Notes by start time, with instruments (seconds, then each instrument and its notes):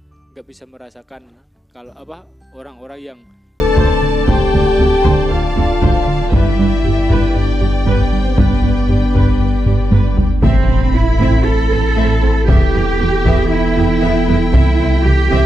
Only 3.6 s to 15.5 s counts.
Already playing: sub bass D1, synth drone A3 C4 D4 A4, french horn section A4, grand piano B4, viola section D5, violin section A5
3.76 cello section D2, analog synth bass D2, double bass section D2, synth arpeggio sound D3, viola section C5, taiko
4.03 analog synth bass D3
4.27 double bass section D2, cello section D2, analog synth bass D2, synth arpeggio sound D3, french horn section G4, viola section C5, violin section G5, taiko
4.54 cello section D2, double bass section D2, analog synth bass D3, synth arpeggio sound A3, viola section C5
4.79 analog synth bass D2, cello section D2, double bass section D2, synth arpeggio sound C4, viola section A4
5.05 cello section D2, analog synth bass D2, double bass section D2, synth arpeggio sound D3, viola section C5, taiko
5.29 analog synth bass D2, french horn section F4, grand piano A4, violin section F5
5.56 analog synth bass D2, cello section D2, double bass section D2, synth arpeggio sound C4, viola section A4
5.81 analog synth bass D2, double bass section D2, cello section D2, synth arpeggio sound D3, viola section C5, taiko
6.07 analog synth bass D3
6.32 sub bass G1, double bass section G1, cello section G2, analog synth bass G2, synth arpeggio sound G3, synth drone B3 D4 G4 B4, french horn section E4, viola section B4 D5, violin section E5 G5, taiko
6.59 double bass section G1, cello section G2, analog synth bass G3, synth arpeggio sound D4, viola section B4
6.84 double bass section G1, analog synth bass G2, cello section G2, synth arpeggio sound G4, viola section G4
7.10 double bass section G1, analog synth bass G2, cello section G2, synth arpeggio sound G3, viola section B4, taiko
7.36 analog synth bass G2, french horn section D4, violin section D5
7.61 double bass section G1, cello section G2, analog synth bass G2, synth arpeggio sound G4, viola section G4
7.86 double bass section G1, analog synth bass G2, cello section G2, synth arpeggio sound G3, french horn section B3, violin section B4, viola section B4, taiko
8.05 french horn section D4, violin section D5
8.13 analog synth bass G3
8.22 french horn section C4, violin section C5
8.38 double bass section G1, analog synth bass G2, cello section G2, synth arpeggio sound G3, french horn section B3, violin section B4, viola section B4, taiko
8.63 double bass section G1, cello section G2, analog synth bass G3, synth arpeggio sound D4, viola section B4
8.88 double bass section G1, analog synth bass G2, cello section G2, grand piano D4 D5, synth arpeggio sound G4, viola section G4
9.15 double bass section G1, analog synth bass G2, cello section G2, synth arpeggio sound G3, viola section B4, taiko
9.41 analog synth bass G2
9.66 double bass section G1, analog synth bass G2, cello section G2, synth arpeggio sound G4, viola section G4, taiko low-mid
9.91 double bass section G1, analog synth bass G2, cello section G2, synth arpeggio sound G3, viola section B4, taiko high
10.17 analog synth bass G3, taiko low
10.43 sub bass A1, double bass section A1, synth arpeggio sound A3, synth drone A3 C4 E4 A4, viola section C4, cello section C4, violin section E5 B5, taiko, impact
10.69 double bass section A1, synth arpeggio sound C4, viola section C4, violin section C5
10.94 double bass section A1, viola section C4, synth arpeggio sound E4, cello section E4, violin section B4
11.20 double bass section A1, synth arpeggio sound A3, grand piano C4 C5, viola section C4, violin section E5, taiko
11.46 cello section A4
11.71 double bass section A1, viola section C4, synth arpeggio sound A4, violin section B4
11.97 double bass section A1, synth arpeggio sound A3, viola section C4, violin section E5
12.23 double bass section A1, synth arpeggio sound C4, viola section C4, violin section C5
12.48 sub bass E1, double bass section E2, synth drone E3 B3, synth arpeggio sound E3, viola section B3, cello section G4, violin section E5 G5, taiko
12.74 double bass section E2, synth arpeggio sound G3, viola section B3, violin section B4
12.99 double bass section E2, viola section B3, synth arpeggio sound B3, violin section G4
13.25 double bass section E2, synth arpeggio sound E3, viola section B3, violin section E5, taiko
13.50 cello section E4
13.76 double bass section E2, viola section B3, synth arpeggio sound E4, violin section G4
14.02 double bass section E2, synth arpeggio sound E3, viola section B3, violin section E5
14.28 double bass section E2, synth arpeggio sound G3, viola section B3, violin section B4
14.53 sub bass C2, double bass section C2, synth arpeggio sound C3, synth drone G3 G4, viola section C4, cello section E4, violin section E5, taiko
14.79 double bass section C2, synth arpeggio sound E3, viola section C4, violin section C5
15.04 double bass section C2, synth arpeggio sound G3, viola section C4, cello section G4, violin section G4
15.30 double bass section C2, synth arpeggio sound C3, viola section C4, violin section E5, taiko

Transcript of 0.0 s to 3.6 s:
nggak bisa merasakan kalau apa orang-orang yang